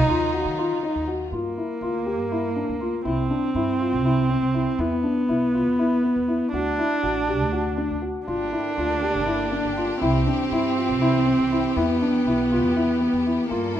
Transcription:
0.00 1.28 D#3 medium
0.00 1.28 F#3 medium
0.00 1.03 D#4 loud
0.00 1.28 F4 medium
0.07 0.43 D#2 medium
0.07 0.26 F4 medium
0.33 0.50 F#4 medium
0.45 0.69 D#3 medium
0.58 0.75 F4 medium
0.83 1.00 D#4 medium
0.95 1.30 D#2 medium
1.07 1.24 F#4 medium
1.32 1.55 G2 medium
1.32 3.01 A#3 medium
1.32 1.49 F4 medium
1.57 1.74 E4 soft
1.81 2.19 D2 medium
1.81 1.99 F4 medium
2.06 2.23 G4 medium
2.19 2.66 G2 medium
2.32 2.48 E4 medium
2.56 2.73 D4 medium
2.69 2.92 D2 medium
2.81 2.98 F4 medium
3.05 3.29 C2 medium
3.05 4.81 C4 medium
3.05 3.22 E4 medium
3.31 3.48 D4 medium
3.55 3.94 G2 medium
3.55 3.72 E4 medium
3.80 3.97 F4 medium
3.93 4.40 C2 medium
4.05 4.22 E4 medium
4.30 4.47 C4 medium
4.41 4.65 C2 medium
4.54 4.71 E4 medium
4.78 5.02 E2 medium
4.78 6.52 B3 medium
4.78 4.96 E4 medium
5.04 5.21 D4 medium
5.28 5.66 B1 medium
5.28 5.46 E4 medium
5.54 5.71 F4 medium
5.66 6.13 E2 medium
5.79 5.96 E4 medium
6.04 6.21 B3 medium
6.16 6.40 E2 medium
6.28 6.45 E4 medium
6.52 6.77 D2 medium
6.52 7.98 D4 medium
6.52 6.71 F#4 medium
6.78 6.95 E4 medium
7.03 7.41 A1 medium
7.03 7.20 F#4 medium
7.28 7.45 G4 medium
7.41 7.88 D2 medium
7.52 7.70 F#4 medium
7.77 7.95 D4 medium
7.90 8.14 D2 medium
8.02 8.19 F#4 medium
8.27 8.51 G1 medium
8.27 10.00 D3 medium
8.27 10.01 A#3 medium
8.27 9.98 D4 medium
8.27 8.44 F4 medium
8.27 13.47 G4 medium
8.52 8.70 E4 medium
8.77 9.16 D2 medium
8.77 8.94 F4 medium
9.02 9.20 G4 medium
9.15 9.62 G1 medium
9.26 9.44 E4 medium
9.52 9.69 D4 medium
9.64 9.88 G1 medium
9.77 9.94 F4 medium
10.01 10.25 C2 medium
10.01 13.47 E3 medium
10.01 11.78 C4 medium
10.01 11.75 C4 medium
10.01 10.19 E4 medium
10.26 10.44 D4 medium
10.51 10.91 G2 medium
10.51 10.69 E4 medium
10.77 10.94 F4 medium
10.89 11.36 C2 medium
11.01 11.19 E4 medium
11.26 11.43 C4 medium
11.38 11.62 C2 medium
11.52 11.69 E4 medium
11.76 12.00 E2 medium
11.76 13.49 B3 medium
11.76 11.94 E4 medium
12.02 12.19 D4 medium
12.25 12.62 B1 medium
12.25 12.44 E4 medium
12.51 12.68 F4 medium
12.62 13.10 E2 medium
12.76 12.93 E4 medium
13.01 13.18 B3 medium
13.13 13.37 E2 medium
13.26 13.43 E4 medium
13.49 13.74 G2 medium
13.49 13.79 G3 medium
13.49 13.79 A#3 medium
13.49 13.68 F4 medium
13.49 13.79 A4 medium
13.75 13.79 E4 medium

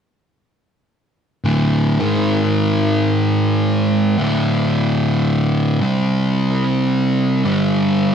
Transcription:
1.44 1.98 D2 medium
1.44 1.98 A2 medium
1.44 1.98 D3 medium
1.99 4.16 G#2 medium
1.99 4.17 D#3 medium
1.99 4.17 G#3 medium
4.18 5.80 D2 medium
4.18 5.80 A2 medium
4.18 5.81 D3 loud
5.80 7.43 C3 medium
5.80 7.43 G3 loud
5.80 7.44 C4 medium
7.45 8.14 G2 medium
7.45 8.14 D3 medium
7.45 8.14 G3 medium

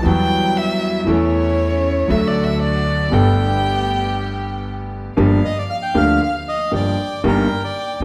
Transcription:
0.02 1.02 E2 medium
0.02 1.03 E2 medium
0.02 1.02 E3 medium
0.02 1.03 F#3 medium
0.02 1.02 G3 soft
0.02 1.03 G3 medium
0.02 1.02 B3 medium
0.02 1.03 E4 medium
0.02 0.59 G5 loud
0.57 0.95 E5 loud
1.06 2.04 E2 medium
1.06 2.05 E2 medium
1.06 2.05 E3 medium
1.06 2.04 A3 medium
1.06 2.05 A3 medium
1.06 2.05 C#4 medium
1.06 2.05 E4 medium
1.06 2.06 A4 medium
1.06 2.12 C#5 medium
2.08 3.07 D2 medium
2.08 3.08 D2 medium
2.08 3.07 D3 medium
2.08 3.06 F#3 medium
2.08 3.07 A3 medium
2.08 3.07 D4 medium
2.08 3.08 D4 medium
2.08 3.08 F#4 medium
2.08 2.29 E5 medium
2.12 3.09 A4 medium
2.28 2.46 D5 medium
2.44 2.61 E5 medium
2.62 3.14 D5 medium
3.10 5.08 G1 medium
3.10 5.08 G2 medium
3.10 5.07 G3 medium
3.10 5.08 A3 medium
3.10 5.07 B3 medium
3.10 5.08 B3 medium
3.10 5.08 D4 medium
3.10 5.08 G4 medium
3.10 4.67 G5 medium
3.14 5.09 A4 medium
5.17 5.40 G1 medium
5.17 5.40 G2 medium
5.17 5.39 F3 medium
5.17 5.40 A#3 medium
5.17 5.40 D4 medium
5.17 5.40 G4 medium
5.17 6.75 F5 medium
5.45 5.58 D#5 medium
5.59 5.64 D5 medium
5.70 5.76 F5 medium
5.83 5.96 G5 medium
5.94 6.17 D2 medium
5.94 6.17 D3 medium
5.94 6.17 F3 medium
5.94 6.17 A#3 medium
5.94 6.17 D4 medium
5.94 6.17 G4 medium
5.94 6.21 F5 medium
6.24 6.35 F5 medium
6.49 6.72 D#5 medium
6.71 6.94 G1 medium
6.71 6.95 G1 medium
6.71 6.94 G2 soft
6.71 6.94 F3 soft
6.71 6.94 A#3 soft
6.71 6.94 D4 soft
6.71 6.94 G4 soft
6.71 7.22 D5 medium
6.71 7.24 G5 medium
7.24 7.46 G1 medium
7.24 7.46 G2 medium
7.24 7.46 D#3 medium
7.24 7.46 G3 medium
7.24 7.46 A#3 medium
7.24 7.46 G4 medium
7.24 8.04 G5 medium
7.28 7.62 A#4 medium
7.64 8.00 D5 medium
8.00 8.04 G1 medium

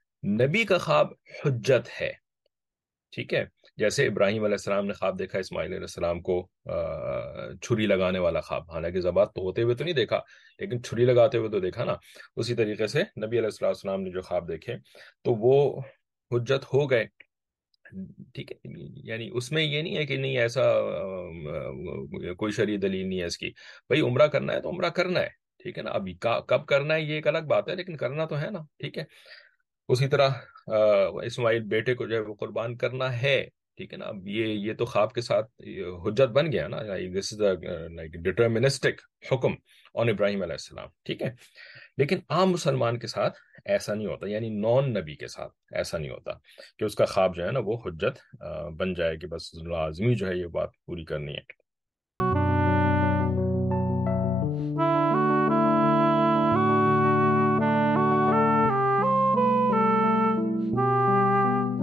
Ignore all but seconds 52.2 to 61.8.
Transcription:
52.20 52.48 B2 medium
52.20 52.66 F#3 soft
52.31 54.38 F#2 medium
52.31 53.34 D4 medium
52.48 52.84 B2 soft
52.66 53.01 F#3 soft
52.85 53.19 B2 soft
53.03 53.36 F#3 soft
53.20 53.54 B2 soft
53.37 53.70 F#3 medium
53.55 53.88 B2 soft
53.71 54.05 F#3 soft
53.71 54.04 A5 medium
53.89 54.22 B2 soft
54.06 54.40 F#3 soft
54.06 54.39 E5 medium
54.23 54.41 B2 soft
54.42 54.75 D3 medium
54.59 54.94 D4 soft
54.76 55.82 D3 soft
54.76 55.15 E4 medium
54.95 55.29 D4 soft
55.11 55.46 A3 soft
55.11 55.48 F#4 medium
55.30 55.64 D4 soft
55.47 56.16 A3 medium
55.47 56.57 E4 medium
55.65 55.98 D4 soft
55.83 56.86 D3 soft
55.99 56.35 D4 soft
56.18 57.22 A3 soft
56.36 56.68 D4 soft
56.51 58.58 A2 medium
56.51 57.59 F#4 medium
56.69 57.04 D4 soft
56.87 57.94 D3 soft
57.05 57.40 D4 soft
57.23 57.57 A3 soft
57.41 57.74 D4 soft
57.58 58.27 A3 medium
57.58 57.97 D4 medium
57.75 58.10 D4 soft
57.94 58.62 D3 soft
57.94 58.33 F#4 medium
57.94 58.10 A5 medium
58.12 58.44 D4 soft
58.12 58.27 F#5 medium
58.28 58.62 A3 soft
58.28 58.71 A4 medium
58.28 58.60 D5 medium
58.45 58.62 D4 soft
58.65 60.70 C3 medium
58.69 59.04 G4 medium
58.98 59.68 G3 soft
59.03 59.35 C5 medium
59.34 60.02 A3 soft
59.34 59.74 B4 medium
59.69 60.70 G3 soft
59.69 60.40 A4 medium
60.03 60.71 A3 soft
60.37 60.72 E4 soft
60.73 61.82 B2 medium
60.77 61.76 G4 medium
61.08 61.82 G3 soft
61.45 61.82 B3 soft

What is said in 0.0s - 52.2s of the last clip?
نبی کا خواب حجت ہے۔ ٹھیک ہے۔ جیسے ابراہیم علیہ السلام نے خواب دیکھا، اسماعیل علیہ السلام کو چھری لگانے والا خواب، حالانکہ زبات تو ہوتے ہوئے تو نہیں دیکھا، لیکن چھری لگاتے ہوئے تو دیکھا نا۔ اسی طریقے سے نبی علیہ السلام نے جو خواب دیکھے تو وہ حجت ہو گئے۔ ٹھیک ہے یعنی اس میں یہ نہیں ہے کہ نہیں ایسا کوئی شرعی دلیل نہیں ہے اس کی۔ بھائی، عمرہ کرنا ہے تو عمرہ کرنا ہے، ٹھیک ہے نا۔ ابھی کب کرنا ہے یہ ایک الگ بات ہے، لیکن کرنا تو ہے نا، ٹھیک ہے۔ اسی طرح اسماعیل بیٹے کو جو ہے وہ قربان کرنا ہے، ٹھیک ہے نا؟ اب یہ یہ تو خواب کے ساتھ حجت بن گیا نا دس از لائک ڈٹرمنسٹک حکم آن ابراہیم علیہ السلام، ٹھیک ہے؟ لیکن عام مسلمان کے ساتھ ایسا نہیں ہوتا یعنی نان نبی کے ساتھ ایسا نہیں ہوتا کہ اس کا خواب جو ہے نا وہ حجت بن جائے کہ بس لازمی جو ہے یہ بات پوری کرنی ہے۔